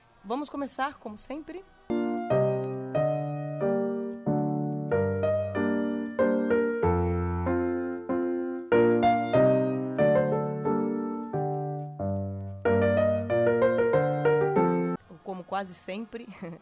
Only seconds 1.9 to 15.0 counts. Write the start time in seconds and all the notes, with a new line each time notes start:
Already playing: A#3 D4 F4 F5
2.30 C3 G3 C4 G4 D#5
2.95 D3 D#5
3.61 G3 A#3 G4 D5
4.26 D3 F#3 A3 D4
4.91 G2 A#4
5.23 D#5
5.55 G3 A#3 D4 D5
6.19 G3 A#3 D4 C5
6.50 A#4
6.82 F2 A4
7.46 C4 F4
8.09 C4 F4
8.72 A#2 A#3 D4 F4 A#4
9.03 F5
9.33 C3 G3 C4 D#4 D#5
9.98 D3 F#3 A3 D4 D5
10.15 C5
10.32 A4
10.65 G3 A#3 D4 A4
11.33 D3 G4
11.99 G2
12.65 G2 A#3 A#4
12.82 D5
12.97 D#5
13.30 A#2 D5
13.47 A#4
13.62 C5
13.78 A#4
13.93 D3 C5
14.25 A#4
14.41 G4
14.56 F3 C4 A4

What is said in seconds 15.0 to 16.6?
como quase sempre,